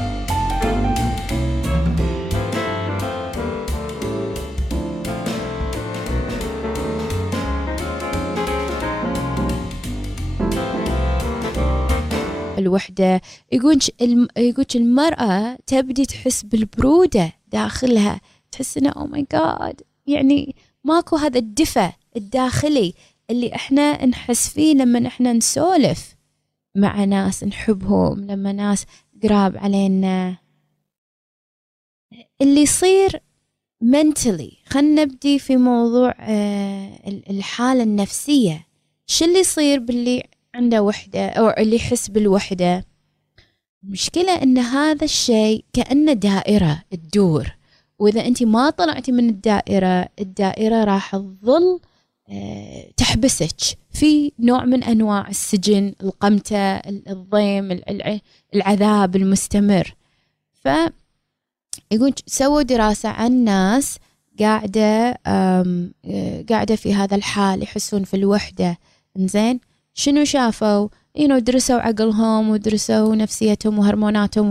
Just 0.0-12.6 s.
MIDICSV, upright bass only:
0, 0, Header, 1, 3, 480
1, 0, Start_track
1, 0, Key_signature, -1, "major"
1, 0, Tempo, 341297
1, 868, Time_signature, 4, 2, 24, 8
1, 17678, End_track
2, 0, Start_track
2, 0, Title_t, "Upright bass"
2, 0, Program_c, 0, 32
2, 0, Note_on_c, 0, 31, 94
2, 384, Note_off_c, 0, 31, 0
2, 402, Note_on_c, 0, 29, 104
2, 859, Note_off_c, 0, 29, 0
2, 875, Note_on_c, 0, 31, 110
2, 1334, Note_off_c, 0, 31, 0
2, 1353, Note_on_c, 0, 34, 102
2, 1510, Note_off_c, 0, 34, 0
2, 1510, Note_on_c, 0, 31, 61
2, 1658, Note_off_c, 0, 31, 0
2, 1666, Note_on_c, 0, 29, 76
2, 1813, Note_off_c, 0, 29, 0
2, 1830, Note_on_c, 0, 36, 108
2, 2290, Note_off_c, 0, 36, 0
2, 2301, Note_on_c, 0, 37, 100
2, 2765, Note_off_c, 0, 37, 0
2, 2779, Note_on_c, 0, 41, 85
2, 3244, Note_off_c, 0, 41, 0
2, 3258, Note_on_c, 0, 44, 88
2, 3723, Note_off_c, 0, 44, 0
2, 3729, Note_on_c, 0, 43, 81
2, 4198, Note_off_c, 0, 43, 0
2, 4221, Note_on_c, 0, 41, 87
2, 4684, Note_off_c, 0, 41, 0
2, 4700, Note_on_c, 0, 40, 90
2, 4978, Note_off_c, 0, 40, 0
2, 5174, Note_on_c, 0, 38, 90
2, 5641, Note_off_c, 0, 38, 0
2, 5655, Note_on_c, 0, 33, 87
2, 6121, Note_off_c, 0, 33, 0
2, 6135, Note_on_c, 0, 37, 83
2, 6601, Note_off_c, 0, 37, 0
2, 6623, Note_on_c, 0, 38, 89
2, 7086, Note_off_c, 0, 38, 0
2, 7102, Note_on_c, 0, 34, 85
2, 7566, Note_off_c, 0, 34, 0
2, 7576, Note_on_c, 0, 36, 78
2, 8042, Note_off_c, 0, 36, 0
2, 8063, Note_on_c, 0, 33, 86
2, 8526, Note_off_c, 0, 33, 0
2, 8542, Note_on_c, 0, 35, 82
2, 8703, Note_off_c, 0, 35, 0
2, 8703, Note_on_c, 0, 33, 53
2, 8847, Note_off_c, 0, 33, 0
2, 8856, Note_on_c, 0, 30, 64
2, 9006, Note_off_c, 0, 30, 0
2, 9016, Note_on_c, 0, 37, 84
2, 9483, Note_off_c, 0, 37, 0
2, 9502, Note_on_c, 0, 39, 81
2, 9967, Note_off_c, 0, 39, 0
2, 9993, Note_on_c, 0, 42, 76
2, 10453, Note_off_c, 0, 42, 0
2, 10468, Note_on_c, 0, 37, 81
2, 10930, Note_off_c, 0, 37, 0
2, 10952, Note_on_c, 0, 39, 81
2, 11413, Note_off_c, 0, 39, 0
2, 11435, Note_on_c, 0, 41, 84
2, 11895, Note_off_c, 0, 41, 0
2, 11910, Note_on_c, 0, 37, 85
2, 12373, Note_off_c, 0, 37, 0
2, 12388, Note_on_c, 0, 34, 85
2, 12852, Note_off_c, 0, 34, 0
2, 12876, Note_on_c, 0, 36, 97
2, 13337, Note_off_c, 0, 36, 0
2, 13346, Note_on_c, 0, 34, 84
2, 13492, Note_off_c, 0, 34, 0
2, 13492, Note_on_c, 0, 31, 59
2, 13644, Note_off_c, 0, 31, 0
2, 13653, Note_on_c, 0, 27, 65
2, 13808, Note_off_c, 0, 27, 0
2, 13828, Note_on_c, 0, 31, 90
2, 14294, Note_off_c, 0, 31, 0
2, 14309, Note_on_c, 0, 29, 86
2, 14775, Note_off_c, 0, 29, 0
2, 14790, Note_on_c, 0, 33, 84
2, 15074, Note_off_c, 0, 33, 0
2, 15275, Note_on_c, 0, 36, 92
2, 15739, Note_off_c, 0, 36, 0
2, 15755, Note_on_c, 0, 38, 86
2, 16220, Note_off_c, 0, 38, 0
2, 16243, Note_on_c, 0, 36, 93
2, 16705, Note_off_c, 0, 36, 0
2, 16722, Note_on_c, 0, 39, 90
2, 17185, Note_off_c, 0, 39, 0
2, 17204, Note_on_c, 0, 41, 90
2, 17667, Note_off_c, 0, 41, 0
2, 17678, End_track
3, 0, Start_track
3, 0, Title_t, "Muted upright bass strokes"
3, 4986, Note_on_c, 9, 29, 38
3, 5127, Note_off_c, 9, 29, 0
3, 15084, Note_on_c, 9, 29, 41
3, 15225, Note_off_c, 9, 29, 0
3, 17678, End_track
0, 0, End_of_file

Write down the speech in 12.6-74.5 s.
الوحدة يقول يقول المرأة تبدي تحس بالبرودة داخلها. تحس إنه أو ماي جاد يعني ماكو هذا الدفى الداخلي اللي إحنا نحس فيه لما إحنا نسولف مع ناس نحبهم لما ناس قراب علينا. اللي يصير mentally خلنا نبدي في موضوع آه، الحالة النفسية. شو اللي يصير باللي عنده وحدة أو اللي يحس بالوحدة. المشكلة أن هذا الشيء كأنه دائرة تدور. وإذا أنت ما طلعتي من الدائرة الدائرة راح تظل آه، تحبسك. في نوع من أنواع السجن القمتة الضيم العذاب المستمر. ف يقول سووا دراسة عن ناس قاعدة آه، قاعدة في هذا الحال يحسون في الوحدة. إنزين؟ شنو شافوا؟ know درسوا عقلهم ودرسوا نفسيتهم وهرموناتهم